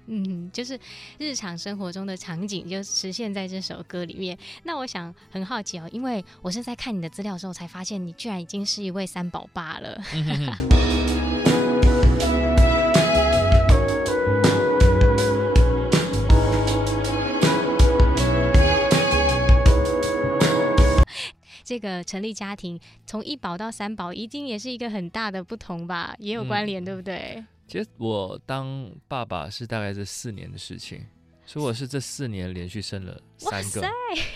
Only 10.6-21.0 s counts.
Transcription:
Already playing: C4 D#4 F#4 A#4
10.69 C#2 C#3 E3 G#3 B3 D#4 E4 G#4, kick, crash
10.90 closed hi-hat
11.08 G#4 G#5, closed hi-hat
11.44 B3 C#4 E4 F#4 B4, snare, closed hi-hat, tambourine
11.53 G#4
11.82 B4, muted fingered electric bass stroke, kick, open hi-hat
12.03 B1, kick
12.20 C#2 E4 E5, closed hi-hat
12.57 B1 E4 E5, kick, closed hi-hat
12.94 G#4 G#5, snare, closed hi-hat, tambourine
13.15 C#2, closed hi-hat
13.32 F#1, closed hi-hat
13.52 kick, snare
13.68 G#1 F#3 C#4 D#4 F#4 A#4 C#5, kick, closed hi-hat
13.88 closed hi-hat
14.06 B4, muted fingered electric bass stroke, closed hi-hat
14.27 G#2
14.43 C#4 D#4 F#4 G#4, snare, closed hi-hat, tambourine
14.80 F#2, kick, snare, closed hi-hat
15.01 G#2, kick
15.18 closed hi-hat
15.56 A#1, kick, closed hi-hat
15.92 snare, closed hi-hat, tambourine
16.13 G#1, closed hi-hat
16.29 G#1 E3 B3 D#4 E4 G#4 B4, kick, open hi-hat
16.51 snare
16.67 closed hi-hat
16.87 closed hi-hat
17.04 G#4 G#5, closed hi-hat
17.41 C#4 E4 G#4 B4, snare, closed hi-hat, tambourine
17.79 B4, muted fingered electric bass stroke, kick, closed hi-hat
18.00 C#2, kick
18.16 B1 E4 C#5 E5, closed hi-hat
18.54 D#2 G#4 G#5, kick, closed hi-hat
18.91 G#4 G#5, snare, closed hi-hat, tambourine
19.11 C#2, closed hi-hat
19.29 B1, closed hi-hat
19.49 kick
19.65 C#2 C#3 E3 G#3 B3 D#4 E4 G#4 B4, kick, closed hi-hat
19.71 C#5
19.85 closed hi-hat
20.03 muted fingered electric bass stroke, closed hi-hat
20.24 C#3
20.39 D#4 E4 G#4 B4, snare, closed hi-hat, tambourine
20.78 C#2, kick, snare, open hi-hat
20.98 C#3, kick

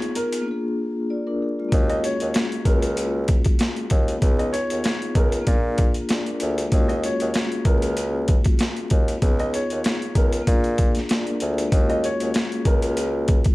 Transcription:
Already playing: B3 D#4 F4 G#4 C#5
0.02 closed hi-hat
0.15 A#4, closed hi-hat
0.32 closed hi-hat
0.41 A#3 D4
0.48 F4 G#4
1.10 F4 D5
1.27 D4 A#4
1.42 G#4
1.59 G#3 F4
1.69 D#2 A#3 C#4, kick, closed hi-hat
1.73 F4
1.78 G#4
1.89 D#5, closed hi-hat
2.04 C#5, closed hi-hat
2.20 D#2, closed hi-hat
2.34 snare, closed hi-hat
2.52 closed hi-hat
2.65 C#2 A#4, kick, closed hi-hat
2.82 closed hi-hat
2.97 closed hi-hat
3.28 kick, closed hi-hat
3.44 kick, closed hi-hat
3.59 snare, closed hi-hat
3.76 closed hi-hat
3.90 D#2, kick, closed hi-hat
4.08 closed hi-hat
4.18 B3 D#4
4.22 C#2 F4, kick, closed hi-hat
4.27 G#4
4.39 D#5, closed hi-hat
4.53 C#5, closed hi-hat
4.70 D#2, closed hi-hat
4.84 snare, closed hi-hat
5.02 closed hi-hat
5.15 C#2 A#4, kick, closed hi-hat
5.32 closed hi-hat
5.41 A#3 D4
5.47 A#2 F4, kick, closed hi-hat
5.51 G#4
5.78 kick, closed hi-hat
5.94 closed hi-hat
6.09 F4 D5, snare, closed hi-hat
6.26 D4 A#4, closed hi-hat
6.40 D2 G#4, closed hi-hat
6.58 G#3 F4, closed hi-hat
6.68 D#2 A#3 C#4, kick, closed hi-hat
6.73 F4 F#4
6.78 G#4
6.89 D#5, closed hi-hat
7.03 C#5, closed hi-hat
7.20 D#2, closed hi-hat
7.34 snare, closed hi-hat
7.52 closed hi-hat
7.65 C#2 A#4, kick, closed hi-hat
7.82 closed hi-hat
7.97 closed hi-hat
8.28 kick, closed hi-hat
8.44 kick, closed hi-hat
8.59 snare, closed hi-hat
8.76 closed hi-hat
8.90 D#2, kick, closed hi-hat
9.08 closed hi-hat
9.18 B3 D#4
9.22 C#2 F4, kick, closed hi-hat
9.28 G#4
9.39 D#5, closed hi-hat
9.54 C#5, closed hi-hat
9.70 D#2, closed hi-hat
9.84 snare, closed hi-hat
10.02 closed hi-hat
10.15 C#2 A#4, kick, closed hi-hat
10.32 closed hi-hat
10.42 A#3 D4
10.47 A#2 F4, kick, closed hi-hat
10.51 G#4
10.64 closed hi-hat
10.78 kick, closed hi-hat
10.95 snare, closed hi-hat
11.09 F4 D5, snare, closed hi-hat
11.27 D4 A#4, closed hi-hat
11.40 D2 G#4, closed hi-hat
11.58 G#3 F4, closed hi-hat
11.69 A#3 C#4, kick, closed hi-hat
11.73 D#2 F4 F#4
11.78 G#4
11.90 D#5, closed hi-hat
12.04 C#5, closed hi-hat
12.20 D#2, closed hi-hat
12.34 snare, closed hi-hat
12.52 closed hi-hat
12.65 C#2 A#4, kick, closed hi-hat
12.82 closed hi-hat
12.97 closed hi-hat
13.28 kick, closed hi-hat
13.44 kick, closed hi-hat

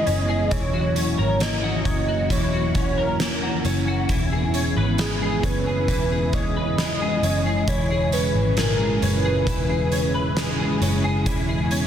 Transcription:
Already playing: C#3 E3 G#3 B3 E4 G#4 B4 D#5
0.06 F#1 C#4, closed hi-hat
0.29 G#4
0.51 E1 C#3 E3 F#3 A#3 C#5, kick, closed hi-hat
0.73 F#4
0.96 C#4, closed hi-hat
1.18 G#1 A#4
1.40 A#3 D#5, snare, closed hi-hat
1.63 F#4
1.85 F#1 C#4, kick, closed hi-hat
2.08 F#4
2.30 E1 E3 C#5, kick, closed hi-hat
2.53 F#4
2.75 C#4, kick, closed hi-hat
2.98 A#4
3.20 A#3, snare, closed hi-hat
3.42 F#4
3.65 F#1 C#4, closed hi-hat
3.87 F#4
4.09 E1 E3 G#3 B3, kick, closed hi-hat
4.32 G#4
4.54 C#4, closed hi-hat
4.77 G#1 B4
4.98 G#3 G#4, snare, closed hi-hat
5.22 G#4
5.43 F#1 C#4 B4, kick, closed hi-hat
5.67 G#4
5.88 E1 E3, kick, closed hi-hat
6.11 G#4
6.33 C#4 D#5, kick, closed hi-hat
6.56 B4
6.78 G#3, snare, closed hi-hat
7.01 G#4
7.22 F#1 C#4, closed hi-hat
7.46 G#4
7.68 E1 A#2 E3 C#5, kick, closed hi-hat
7.91 G#4
8.12 C#4 B4, closed hi-hat
8.35 G#1
8.57 G#3 A#4, snare, closed hi-hat
8.80 G#4
9.02 F#1 C#4 B4, closed hi-hat
9.25 G#4
9.47 E1 E3, kick, closed hi-hat
9.70 G#4
9.92 C#4, closed hi-hat
10.14 B4
10.37 G#3, snare, closed hi-hat
10.59 G#4
10.81 F#1 C#4, closed hi-hat
11.04 G#4
11.26 E1 E3 B3 E4, kick, closed hi-hat
11.49 G#4
11.71 C#4, closed hi-hat

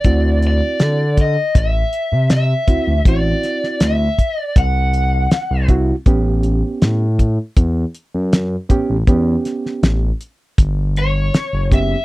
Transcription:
Already playing: D5
0.04 D2 C4 E4 F#4, kick, closed hi-hat
0.42 closed hi-hat
0.47 D5
0.80 D3, snare, closed hi-hat
1.17 D#5, kick, closed hi-hat
1.55 A1 E5, kick, closed hi-hat
1.93 closed hi-hat
2.12 C3
2.30 E5, snare, closed hi-hat
2.67 D2 C4 E4 F#4, kick, closed hi-hat
2.87 D2
3.05 A1 C4 E4 F#4 D5, kick, closed hi-hat
3.43 snare, closed hi-hat
3.64 snare
3.80 D2 E5, snare, closed hi-hat
4.18 kick, closed hi-hat
4.40 D5
4.56 C2 F#5, kick, closed hi-hat
4.94 closed hi-hat
5.31 snare, closed hi-hat
5.51 C2
5.68 C4 E4 F#4, kick, closed hi-hat
6.06 A1 B3 C#4 G4, kick, closed hi-hat
6.43 closed hi-hat
6.82 A2, snare, closed hi-hat
7.19 kick, closed hi-hat
7.57 E2, kick, closed hi-hat
7.95 closed hi-hat
8.14 F#2
8.33 snare, closed hi-hat
8.69 A1 B3 C#4 G4, kick, closed hi-hat
8.90 A1
9.07 E2 B3 C#4 G4, kick, closed hi-hat
9.45 snare, closed hi-hat
9.66 snare
9.83 A1, snare, closed hi-hat
10.21 closed hi-hat
10.58 G1, kick, closed hi-hat
10.96 C#5, closed hi-hat
11.34 snare, closed hi-hat
11.53 F#1
11.71 B3 C#4 G4 E5, kick, closed hi-hat

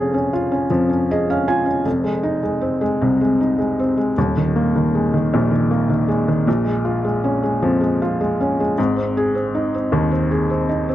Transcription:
Already playing: F1 F2 F3 C#4 F4 G#4
0.14 C#4
0.33 F4
0.52 C#4
0.70 F2 F3
0.90 C#4
1.11 G#4 D#5
1.30 C#4 F5
1.48 F4 G#5
1.66 C#4
1.85 F1 F2
2.04 G#3
2.23 D#4
2.43 G#3
2.61 C4
2.81 G#3
3.01 C2 C3
3.21 G#3
3.40 D#4
3.59 G#3
3.79 C4
3.97 G#3
4.18 D#1 D#2
4.37 D#3
4.56 A#3
4.75 D#3
4.95 G#3
5.14 D#3
5.33 A#1 A#2
5.51 D#3
5.71 A#3
5.89 D#3
6.08 G#3
6.28 D#3
6.47 A#1 A#2
6.65 G#3
6.85 F4
7.04 G#3
7.24 C#4
7.43 G#3
7.62 F2 F3
7.81 G#3
8.02 F4
8.21 G#3
8.41 C#4
8.60 G#3
8.78 G#1 G#2
8.96 C4
9.17 G#4
9.35 C4
9.55 D#4
9.74 C4
9.92 D#2 D#3
10.11 C4
10.31 G#4
10.50 C4
10.69 D#4
10.89 C4

